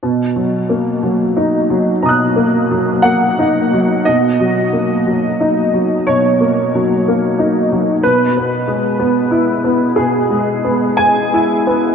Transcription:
<<
  \new Staff \with { instrumentName = "Upright piano" } { \time 4/4 \key b \major \tempo 4 = 60 << { r2 <ais'' dis''' fis'''>2 | r1 | r1 | } \\ { r2. fis''4 | dis''2 cis''2 | b'2 gis'4 gis''4 | } >> }
  \new Staff \with { instrumentName = "Upright piano" } { \clef bass \time 4/4 \key b \major \tuplet 3/2 { b,8 fis8 ais8 fis8 dis'8 fis8 b,8 ais8 fis8 ais8 dis'8 fis8 } | \tuplet 3/2 { b,8 fis8 ais8 fis8 dis'8 fis8 b,8 ais8 fis8 ais8 dis'8 fis8 } | \tuplet 3/2 { b,8 b8 gis8 b8 e'8 b8 b,8 gis8 b8 gis8 e'8 b8 } | }
>>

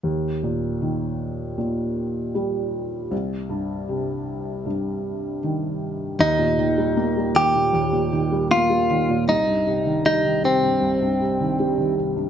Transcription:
<<
  \new Staff \with { instrumentName = "Clean electric guitar" } { \time 4/4 \key ees \major \tempo 4 = 78 r1 | r1 | ees'4. g'4. f'4 | ees'4 ees'8 c'2 r8 | }
  \new Staff \with { instrumentName = "Felt piano" } { \clef bass \time 4/4 \key ees \major ees,8 bes,8 ees4 bes,4 g4 | c,8 g,8 c4 g,4 ees4 | ees,16 bes,16 ees16 g16 bes16 g16 ees16 bes,16 ees,16 bes,16 ees16 g16 bes16 g16 ees16 bes,16 | c,16 g,16 c16 ees16 g16 ees16 c16 g,16 c,16 g,16 c16 ees16 g16 ees16 c16 g,16 | }
>>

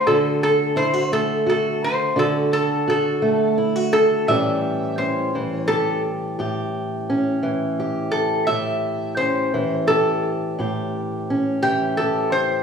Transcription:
<<
  \new Staff \with { instrumentName = "Resonator guitar played with a steel bar" } { \time 12/8 \key a \mixolydian \tempo 4. = 57 a'8 a'8 c''8 a'8 a'8 c''8 a'8 a'8 a'4 r8 a'8 | e''4 c''4 a'8 r2. a'8 | e''4 c''4 a'8 r2 g'8 a'8 c''8 | }
  \new Staff \with { instrumentName = "Steel-string acoustic guitar" } { \time 12/8 \key a \mixolydian << { fis'4 e'16 fis'8. fis'4 fis'4 fis'4 e'16 fis'8. | <e g cis' g'>4 cis'4 g'4 g'4 cis'4 g'4 | g'4 cis'4 g'4 g'4 cis'4 g'4 | } \\ { d4. a4. d4. a4. | a,4. e4. a,4. e4. | a,4. e4. a,4. e4. | } >> }
>>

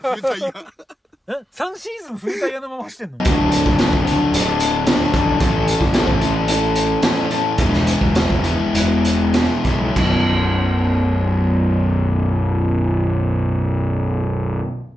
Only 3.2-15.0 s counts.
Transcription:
<<
  \new Staff \with { instrumentName = "Clean electric guitar" } { \time 4/4 \key e \major \tempo 4 = 102 <d, a, d fis a d'>4 <d fis a d'>8 <d fis a d'>8 <d fis a d'>4 <d, a, d fis a d'>8 <d fis a d'>8 | <a, e a cis' e' a'>4 <a cis' e' a'>8 <a cis' e' a'>8 <a cis' e' a'>4 <a, e a cis' e' a'>8 <a cis' e' a'>8 | <e, b, e gis b e'>4 <e gis b e'>8 <e gis b e'>8 <e gis b e'>4 <e, b, e gis b e'>8 <e gis b e'>8 | <b,, fis, b, fis dis'>1~ |
<b,, fis, b, fis dis'>1 | }
  \new Staff \with { instrumentName = "Overdriven electric guitar" } { \time 4/4 \key e \major <d, a, d fis a d'>4 <d fis a d'>8 <d fis a d'>8 <d fis a d'>4 <d, a, d fis a d'>8 <d fis a d'>8 | <a, e a cis' e' a'>4 <a cis' e' a'>8 <a cis' e' a'>8 <a cis' e' a'>4 <a, e a cis' e' a'>8 <a cis' e' a'>8 | <e, b, e gis b e'>4 <e gis b e'>8 <e gis b e'>8 <e gis b e'>4 <e, b, e gis b e'>8 <e gis b e'>8 | <b,, fis, b,>1~ |
<b,, fis, b,>1 | }
  \new Staff \with { instrumentName = "Picked electric bass" } { \clef bass \time 4/4 \key e \major d,,8. d,,8 d,,8 r16 d,,4. a,,8 | a,,8. a,,8 a,,2 r8. | e,,8. e,,8 e,,8 r16 e,,4. b,,8 | b,,,1~ |
b,,,1 | }
  \new DrumStaff \with { instrumentName = "Drums" } \drummode { \time 4/4 <hh bd>8 hh16 bd16 <hh sn>16 bd16 hh8 hh8 hh8 <hh sn>8 <hh bd>8 | <hh bd>8 hh16 bd16 <hh sn>16 bd16 hh8 hh8 hh8 <hh sn>8 hh8 | <hh bd>16 sn16 hh16 bd16 <hh sn>16 bd16 hh8 hh8 hh8 <hh sn>8 <hh bd>8 | <cymc bd>4 r4 r4 r4 |
r4 r4 r4 r4 | }
>>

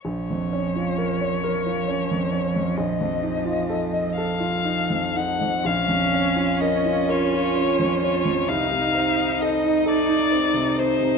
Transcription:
<<
  \new Staff \with { instrumentName = "Violin" } { \time 12/8 \key bes \minor \tempo 4. = 43 des''2. ees''4. f''4 ges''8 | f''4 ees''8 des''4 des''8 f''4 ees''8 d''4 c''8 | }
  \new Staff \with { instrumentName = "Cello" } { \time 12/8 \key bes \minor f1. | des'4. f'4. ees'2. | }
  \new Staff \with { instrumentName = "Violin" } { \time 12/8 \key bes \minor r1. | des'2. ees'2. | }
  \new Staff \with { instrumentName = "Grand piano" } { \time 12/8 \key bes \minor bes,,16 f,16 des'16 f'16 bes'16 des''16 bes'16 f'16 des'16 f,16 des'16 f,16 bes,,16 f,16 ees'16 f'16 a'16 ees''16 a'16 f'16 ees'16 f,16 ees'16 f,16 | bes,,16 f,16 des'16 f'16 bes'16 f'16 bes'16 f'16 des'16 f,16 des'16 f,16 c,16 c16 c'16 ees'16 a'16 ees'16 a'16 ees'16 c'16 c16 c'16 c16 | }
>>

